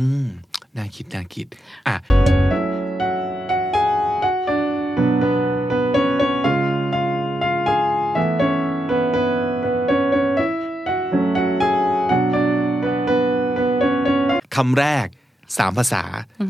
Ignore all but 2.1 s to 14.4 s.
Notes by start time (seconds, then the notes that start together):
Already playing: F#1 F#3 G#3 A3 B3 C#4 F#4 G#4 A4 B4 C#5 F#5 G#5 A5
2.26 F#1 C#4 C#5, closed hi-hat, floor tom
2.50 F#3 A3 C#4 E4 E5
3.00 F#4 F#5
3.49 F#4 F#5
3.73 G#4 G#5
4.22 F#4 F#5
4.47 D4 D5
4.97 B2 F#3 B3 D4 B4
5.21 B3 B4
5.70 B3 B4
5.94 C#4 C#5
6.19 C#4 C#5
6.44 C#3 G#3 F4 F5
6.93 F4 F5
7.41 F4 F5
7.66 G#4 G#5
8.15 E3 A3 B3 E4 E5
8.40 C#4 C#5
8.89 B3 B4
9.14 B3 B4
9.63 B3 B4
9.88 C#4 C#5
10.12 C#4 C#5
10.37 E4 E5
10.86 F#4 F#5
11.12 F#3 A3 C#4
11.35 F#4 F#5
11.60 G#4 G#5
12.09 B2 F#3 D4 F#4 F#5
12.33 D4 D5
12.83 B3 B4
13.07 B3 B4
13.56 B3 B4
13.81 C#4 C#5
14.05 C#4 C#5
14.29 F4 F5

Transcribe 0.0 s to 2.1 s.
มน่าคิดน่าคิดอะ